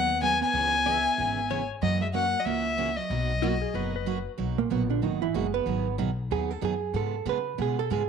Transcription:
Already playing: D#2 F#3 B3 D#4 G#4 F#5
0.22 D#3 F#3 B3 D#4 G#4 G#5
0.42 B3 G#5
0.54 C#2 C#3 E3 B3 C#4 G#4
0.86 C#3 E3 B3 C#4 G#4 E5
1.18 G#1 C#3 E3 B3 C#4 G#4
1.50 C#3 E3 B3 C#4 G#4 C#5
1.81 F#2 C#3 E3 F#3 A#3 C#4 F#4 D#5
2.01 G#3 E5
2.13 C#3 E3 A#3 C#4 F#4 F#5
2.40 F#3 D#5
2.45 C#2 C#3 E3 A#3 C#4 F#4 E5
2.77 C#3 E3 A#3 C#4 F#4
2.97 F#3 D#5
3.10 B1 B2 F#3 A#3 D#4 F#4
3.42 B2 F#3 A#3 D#4 F#4
3.62 G#4
3.74 F#1 B2 F#3 A#3 D#4 F#4 B4
3.96 B4
4.06 B2 F#3 A#3 D#4 F#4
4.38 B1 B2 F#3 A#3 D#4 F#4
4.58 A#2 A#3
4.70 A#1 B2 F#3 A#3 B3 D#4 F#4
4.90 D3 D4
5.02 G#1 B2 D#3 F#3 A#3 D#4 F#4
5.22 E3 E4
5.34 F#1 B2 F#3 G#3 A#3 D#4 F#4 G#4
5.54 B3 B4
5.66 G#1 D#3 F#3 B3 D#4 G#4
5.98 B1 D#3 F#3 B3 D#4 G#4
6.31 D#2 D#3 F#3 B3 D#4 G#4
6.51 A4
6.61 F#2 D#3 F#3 B3 D#4 G#4
6.93 G#2 C#3 G#3 B3 F4 G#4 A4
7.25 C#3 G#3 B3 F4 G#4 B4
7.58 B2 C#3 G#3 B3 F4 G#4
7.79 A4
7.90 G#2 C#3 G#3 B3 F4 G#4

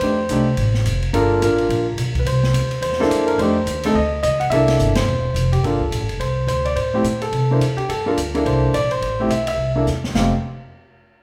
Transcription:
Already playing: C5
0.00 F2 A3 D4 D#4 G4, ride
0.29 C2 A3 D4 D#4 G4, hi-hat pedal, ride
0.57 A1, ride
0.74 snare
0.86 F1, hi-hat pedal, ride
1.03 ride
1.13 G1 A#3 D4 F4 A4 A#4, ride
1.41 A1 A#3 D4 F4 A#4, hi-hat pedal, ride
1.58 ride
1.69 A#1, ride
1.97 B1, hi-hat pedal, ride
2.15 kick, ride
2.19 B4
2.25 C2 C5, ride
2.43 snare
2.53 D2, hi-hat pedal, ride
2.71 ride
2.81 E2 C5, ride
2.93 snare
3.00 A#3 D4 E4 A4, snare
3.10 F#2, hi-hat pedal, ride
3.27 A#4, ride
3.38 F2 A3 D4 D#4 G4 C5, ride
3.66 D#2, hi-hat pedal, ride
3.83 A3 C4 D#4 A4, ride
3.94 D2 D#5
4.23 C#2 D#5, hi-hat pedal, ride
4.40 F#5, ride
4.50 C2 A#3 D4 E4 A4 E5, ride
4.68 snare, ride
4.79 G1, hi-hat pedal
4.95 C5, snare, ride
5.07 E1
5.34 F1, hi-hat pedal, ride
5.52 G4, ride
5.63 G1 A#3 D4 F4 A4, ride
5.81 kick
5.91 A#1, hi-hat pedal, ride
6.01 G1
6.09 F1, ride
6.19 C2 C5, ride
6.47 D2 C5, hi-hat pedal, ride
6.65 D5, ride
6.76 A2 C5, ride
6.94 A3 C4 E4 G4
7.04 A#2, hi-hat pedal, ride
7.22 A4, ride
7.32 C3, ride
7.51 A#3 D4 E4 C5
7.60 F2, hi-hat pedal, ride
7.77 G4, muted upright bass stroke, ride
7.89 G2 A4, ride
8.06 A#3 D4 F4 A4
8.17 D2, hi-hat pedal, ride
8.35 A#3 D4 E4 A4, ride
8.46 C2 C5, ride
8.73 A#1 D5, hi-hat pedal, ride
8.91 C5, ride
9.01 A1, ride
9.20 A3 C4 E4 G4
9.29 B1 E5, hi-hat pedal, ride
9.47 E5, ride
9.58 C2
9.76 A#3 D4 E4 A4
9.86 E2, snare, hi-hat pedal
10.04 snare
10.14 F1 A3 C4 D#4 G4 F5, snare, splash

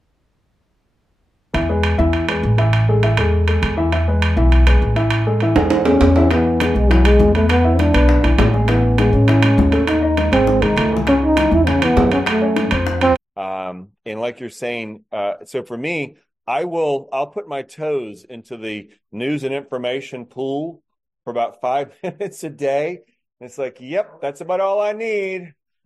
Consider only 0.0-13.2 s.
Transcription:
1.54 E2 E3 E4 E5, high timbale
1.69 G#3 G#4 B4
1.83 high timbale
1.98 E2 E3 E4 E5
2.13 high timbale
2.28 G#3 G#4 B4, high timbale
2.43 A1
2.58 E3 E4 E5, high timbale
2.73 high timbale
2.88 G#3 G#4 A4
3.03 E3 E4 E5, high timbale
3.17 E2 G#3 G#4 A4, high timbale
3.48 G#3 G#4 A4, high timbale
3.62 E2, high timbale
3.77 E3 E4 E5
3.92 E3 E4 E5, high timbale
4.07 G#3 G#4 B4
4.22 high timbale
4.36 B1 E3 E4 E5
4.52 high timbale
4.66 G#3 G#4 B4, high timbale
4.82 A1
4.96 E3 E4 E5, high timbale
5.11 high timbale
5.27 G#3 G#4 A4
5.40 E3 E4 E5, high timbale
5.56 E2 G#3 G#4 A4, high timbale
5.70 high timbale
5.85 G#3 C#4 G#4 A4, low timbale
6.01 E2, low timbale
6.16 E3 E4 E5, low timbale
6.31 E3 B3 E4, high bongo, high timbale
6.60 G#3 G#4, high bongo, high timbale
6.75 B1 G#3, high bongo
6.90 E3 F#3 E4, high bongo, high timbale
7.05 G#3 G#4, high bongo, high timbale
7.19 E2, high bongo, low bongo
7.35 A3 B3 B4, high bongo, high timbale
7.49 B3, high bongo, high timbale
7.65 E4 E5
7.79 D4, high bongo, high timbale
7.94 B1 B3 B4, high bongo, high timbale
8.09 high bongo
8.23 B1 E3 E4, high bongo, high timbale
8.38 A1, high bongo, low bongo, high timbale, low timbale
8.53 G#3 G#4, high bongo
8.68 E3 B3 E4, high bongo, high timbale
8.98 G#3 G#4, high bongo, high timbale
9.13 A2 C#4, high bongo
9.28 E3 E4, high bongo, high timbale
9.43 G#3 G#4, high bongo, high timbale
9.58 D#2, high bongo, low bongo
9.72 A3 A4, high bongo, high timbale
9.87 D#4, high bongo, high timbale
10.02 D#4 D#5
10.17 high bongo, high timbale
10.32 G#1 G#3 C4 G#4, high bongo, high timbale
10.47 high bongo
10.62 C2 D#3 G#3 D#4, high timbale
10.76 C#2 A3, high timbale
10.91 E3 E4
10.97 low bongo
11.07 C#3 C#4, high bongo, high timbale
11.23 D#4
11.36 E3 E4, high bongo, high timbale
11.51 E2 E4, high bongo
11.65 C#3 C4 C#4, high bongo, high timbale
11.69 C#4
11.82 E3 B3 E4, high bongo, high timbale
11.96 F#2, high bongo, low bongo, low timbale
12.11 F#3 C#4 F#4, high bongo, high timbale
12.26 A3, high bongo, high timbale
12.42 C#4 C#5
12.56 high bongo, high timbale
12.71 F2 C4 C5, high bongo, high timbale
12.87 high bongo
13.01 F3 C4 F4, high bongo, high timbale

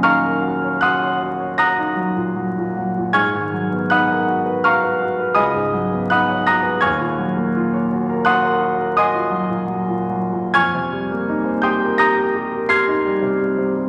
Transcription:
Already playing: D#2 A#2 F#3 C#4 D#5 G#5 C6 D#6
0.03 D#4 F5 A#5 C#6 F6
0.23 A#4
0.42 F#4
0.62 C#5
0.81 F#4 F#5 C6 D#6 F#6
1.01 C#5
1.22 F#4
1.40 C#5
1.58 F#4 A#5 D#6 F#6 A#6
1.78 D#4
1.96 F#3
2.16 A#2
2.36 F#3
2.58 A#2
2.77 F#3
2.98 A#2
3.13 G#2 G#5 C#6 F6 G#6
3.35 D#3
3.53 F#3
3.70 B3
3.90 D#4 F#5 B5 D#6 F#6
4.10 A#4
4.28 F#4
4.46 B4
4.64 F#4 F5 A#5 C#6 F6
4.84 B4
5.01 F#4
5.19 B4
5.35 C#2 D#5 G#5 B5 D#6
5.54 G#2
5.74 F#3
5.91 B3
6.10 D#4 F#5 B5 D#6 F#6
6.29 C#5
6.46 F#4 A#5 D#6 F#6 A#6
6.63 B4
6.81 D#2 G#5 C#6 F6 G#6
7.00 A#2
7.18 F#3
7.37 A#3
7.57 F4
7.73 C#5
7.92 F#4
8.10 A#4
8.25 F#4 F#5 C6 D#6 F#6
8.45 A#4
8.61 F#4
8.80 A#4
8.97 F#4 D#5 G#5 C6 D#6
9.15 F4
9.31 F#3
9.49 A#2
9.67 F#3
9.88 A#2
10.10 F#3
10.32 A#2
10.54 F2 G#5 C#6 F6 G#6
10.75 C3
10.93 G3
11.11 A#3
11.28 D#4
11.44 C5
11.62 G4 G5 C6 D#6 G6
11.81 A#4
11.98 G4 A#5 D#6 G6 A#6
12.17 A#4
12.36 G4
12.52 A#4
12.69 G4 C6 F6 G#6 C7
12.88 D#4
13.05 G3
13.22 C3
13.41 G3
13.58 C3
13.76 G3

